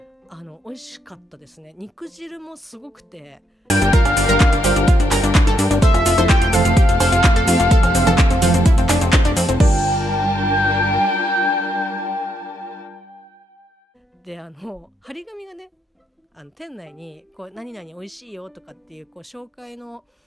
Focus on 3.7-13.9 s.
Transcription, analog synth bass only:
3.82 3.91 G1 loud
4.05 4.14 G1 medium
4.17 4.26 G1 loud
4.29 4.38 G1 medium
4.53 4.62 G1 medium
4.64 4.74 G1 loud
4.76 4.85 G1 medium
5.00 5.09 G1 medium
5.11 5.21 G1 loud
5.23 5.32 G1 medium
5.47 5.56 G1 medium
5.59 5.68 G2 loud
5.71 5.80 G1 medium
5.94 6.03 F1 medium
6.06 6.15 F1 loud
6.18 6.27 F1 medium
6.42 6.51 F1 loud
6.53 6.62 F1 loud
6.65 6.74 F1 loud
6.89 6.98 F1 medium
7.00 7.10 F1 loud
7.12 7.21 F1 medium
7.36 7.45 F1 medium
7.48 7.57 F2 loud
7.60 7.69 F1 medium
7.83 7.92 F1 medium
7.95 8.04 F1 loud
8.07 8.16 F1 loud
8.30 8.39 F1 medium
8.42 8.51 F1 loud
8.54 8.63 F1 medium
8.78 8.87 F1 medium
8.89 8.99 F1 loud
9.01 9.10 F1 medium
9.25 9.34 F1 medium
9.37 9.46 F2 loud
9.49 9.58 F1 medium
9.60 10.98 G1 loud

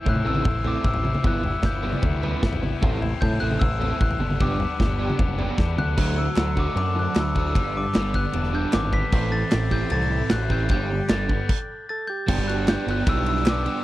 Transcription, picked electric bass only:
0.06 0.21 A2 medium
0.25 0.41 A1 medium
0.45 0.75 A1 medium
0.84 1.15 A1 medium
1.24 1.55 G1 loud
1.64 1.94 G1 medium
2.03 2.33 D2 medium
2.43 2.73 G#1 medium
2.83 3.13 A1 loud
3.22 3.37 A2 medium
3.42 3.57 A1 medium
3.62 3.92 A1 medium
4.01 4.16 A1 loud
4.19 4.64 G1 loud
4.80 5.10 G1 medium
5.19 5.49 F#1 medium
5.58 5.76 E2 medium
5.78 5.96 D2 medium
5.97 6.27 D2 loud
6.37 6.67 D2 medium
6.76 7.06 F#2 medium
7.16 7.57 D2 medium
7.55 7.85 G1 loud
7.96 8.25 G1 loud
8.34 8.64 E1 medium
8.74 9.04 G#1 loud
9.13 9.43 A1 loud
9.53 9.83 A1 medium
9.91 10.21 C2 medium
10.32 10.71 A1 loud
10.70 11.00 G1 loud
11.10 11.40 G1 medium
12.28 12.35 G1 loud
12.39 12.75 G1 medium
12.87 13.02 G1 medium
13.07 13.66 B1 loud

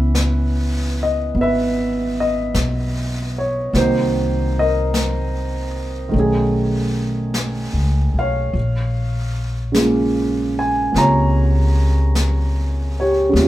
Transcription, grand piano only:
0.00 3.72 E3 soft
0.00 1.33 B3 soft
0.00 3.75 C#4 soft
0.00 3.77 E4 soft
0.00 0.96 B4 medium
1.03 1.39 D#5 medium
1.35 3.74 B3 soft
1.41 3.73 B4 medium
1.41 2.21 E5 medium
2.20 3.41 D#5 medium
3.38 3.73 C#5 medium
3.74 6.07 D#3 soft
3.74 6.13 A#3 soft
3.74 6.14 C4 soft
3.74 6.14 F#4 soft
3.74 4.59 C5 medium
3.79 6.12 D#4 soft
4.59 6.13 A#4 soft
4.59 8.14 D#5 medium
6.09 8.52 D#3 soft
6.09 8.54 A3 soft
6.16 8.56 C#4 soft
6.16 8.57 G#4 soft
8.19 10.55 C#5 soft
8.19 9.72 F5 medium
9.72 13.28 C#3 soft
9.72 13.34 G#3 soft
9.76 10.91 A#3 soft
9.76 10.94 F4 soft
10.59 10.97 G#5 medium
10.92 13.34 C3 soft
10.92 13.33 A#3 soft
10.92 13.35 F4 soft
10.98 12.98 C#5 medium
10.98 13.03 A#5 medium
13.00 13.47 G4 soft
13.00 13.47 C#5 medium
13.29 13.47 C#3 soft
13.29 13.47 G3 soft
13.36 13.47 C3 soft
13.36 13.47 F4 soft

